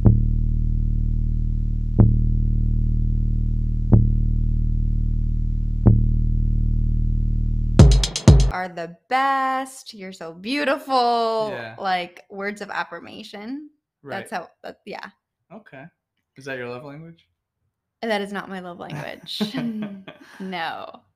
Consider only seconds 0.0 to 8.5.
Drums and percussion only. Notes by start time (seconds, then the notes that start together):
7.79 kick, closed hi-hat, mid tom
7.91 closed hi-hat
8.04 closed hi-hat
8.16 closed hi-hat
8.28 kick, closed hi-hat, mid tom
8.40 closed hi-hat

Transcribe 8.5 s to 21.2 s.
are the best. You're so beautiful. Yeah. Like words of affirmation. Right. That's how, that, yeah. okay. Is that your love language? That is not my love language. no.